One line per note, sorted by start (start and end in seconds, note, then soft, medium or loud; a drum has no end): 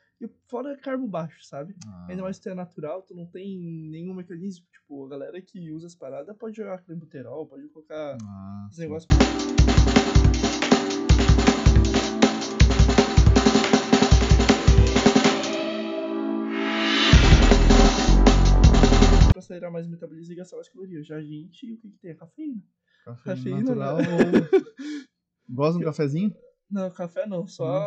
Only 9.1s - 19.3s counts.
9.11 kick medium
9.11 closed hi-hat medium
9.20 snare loud
9.20 closed hi-hat medium
9.39 closed hi-hat medium
9.49 closed hi-hat soft
9.58 10.51 B3 medium
9.58 10.51 D4 medium
9.58 10.51 E4 medium
9.58 10.51 G4 medium
9.58 kick loud
9.58 closed hi-hat medium
9.68 snare medium
9.68 snare soft
9.77 kick medium
9.77 closed hi-hat medium
9.86 snare soft
9.96 snare loud
9.96 closed hi-hat medium
10.05 snare medium
10.15 kick medium
10.15 closed hi-hat medium
10.24 kick medium
10.24 closed hi-hat soft
10.34 closed hi-hat medium
10.34 open hi-hat medium
10.43 snare soft
10.53 closed hi-hat medium
10.62 snare loud
10.71 snare loud
10.71 closed hi-hat medium
10.81 closed hi-hat soft
10.90 closed hi-hat medium
11.09 12.01 A3 loud
11.09 12.01 C#4 loud
11.09 12.01 E4 medium
11.09 12.01 G4 loud
11.09 kick loud
11.09 closed hi-hat medium
11.09 riser medium
11.19 snare medium
11.19 snare soft
11.28 kick loud
11.28 closed hi-hat medium
11.38 snare medium
11.47 snare loud
11.47 closed hi-hat medium
11.47 open hi-hat medium
11.57 snare soft
11.66 kick medium
11.66 closed hi-hat medium
11.76 kick medium
11.85 closed hi-hat medium
11.85 open hi-hat medium
11.94 snare medium
11.94 snare soft
12.04 closed hi-hat medium
12.22 snare loud
12.22 closed hi-hat medium
12.41 closed hi-hat medium
12.51 closed hi-hat soft
12.60 13.90 A3 loud
12.60 13.90 C#4 medium
12.60 13.90 E4 medium
12.60 13.90 G4 loud
12.60 kick loud
12.60 closed hi-hat medium
12.70 snare soft
12.79 kick medium
12.79 closed hi-hat medium
12.88 snare medium
12.98 snare loud
12.98 closed hi-hat medium
13.07 snare medium
13.17 kick medium
13.17 closed hi-hat medium
13.26 kick loud
13.26 closed hi-hat soft
13.36 snare loud
13.36 closed hi-hat medium
13.45 snare loud
13.45 closed hi-hat medium
13.54 snare loud
13.54 closed hi-hat medium
13.64 snare loud
13.73 snare loud
13.73 closed hi-hat medium
13.83 closed hi-hat soft
13.93 snare loud
13.93 closed hi-hat medium
14.02 snare loud
14.02 closed hi-hat medium
14.11 15.03 A3 loud
14.11 15.03 C#4 loud
14.11 15.03 E4 loud
14.11 15.03 G4 loud
14.11 kick loud
14.11 closed hi-hat medium
14.21 snare medium
14.21 snare soft
14.29 kick medium
14.29 closed hi-hat medium
14.39 snare soft
14.49 snare loud
14.49 closed hi-hat medium
14.49 open hi-hat medium
14.59 snare soft
14.67 kick medium
14.67 closed hi-hat medium
14.78 kick loud
14.87 closed hi-hat medium
14.87 open hi-hat medium
14.96 snare medium
15.06 snare loud
15.06 closed hi-hat medium
15.15 snare loud
15.15 closed hi-hat medium
15.24 snare loud
15.24 closed hi-hat medium
15.43 closed hi-hat medium
15.53 closed hi-hat soft
15.62 16.55 A3 medium
15.62 16.55 C#4 medium
15.62 16.55 E4 medium
15.62 16.55 G4 loud
16.38 reverse cymbal medium
17.13 17.87 E1 loud
17.13 18.05 B3 loud
17.13 18.05 D4 loud
17.13 18.05 E4 loud
17.13 18.05 G4 loud
17.13 kick loud
17.13 closed hi-hat medium
17.13 crash medium
17.13 sub drop medium
17.23 snare soft
17.32 kick medium
17.32 closed hi-hat medium
17.41 snare soft
17.51 snare loud
17.51 closed hi-hat medium
17.60 snare soft
17.70 snare medium
17.70 closed hi-hat medium
17.74 snare medium
17.74 closed hi-hat medium
17.79 snare medium
17.79 closed hi-hat medium
17.84 snare medium
17.84 closed hi-hat medium
17.88 open hi-hat medium
17.98 snare soft
18.07 18.63 F#1 loud
18.07 closed hi-hat medium
18.26 snare loud
18.26 closed hi-hat loud
18.45 closed hi-hat medium
18.64 19.32 E1 loud
18.64 19.32 B3 medium
18.64 19.32 D4 medium
18.64 19.32 E4 medium
18.64 19.32 G4 loud
18.64 kick loud
18.64 closed hi-hat medium
18.73 snare medium
18.83 snare loud
18.83 closed hi-hat medium
18.92 snare loud
18.92 closed hi-hat medium
19.02 snare loud
19.02 closed hi-hat medium
19.12 snare medium
19.21 kick medium
19.21 closed hi-hat medium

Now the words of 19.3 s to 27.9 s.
pra acelerar mais o metabolismo e gastar mais calorias. Já a gente, o que que tem? A cafeína. Cafeína, cafeína, natural né? ou... Gosta de um cafezinho? Não, café não, só.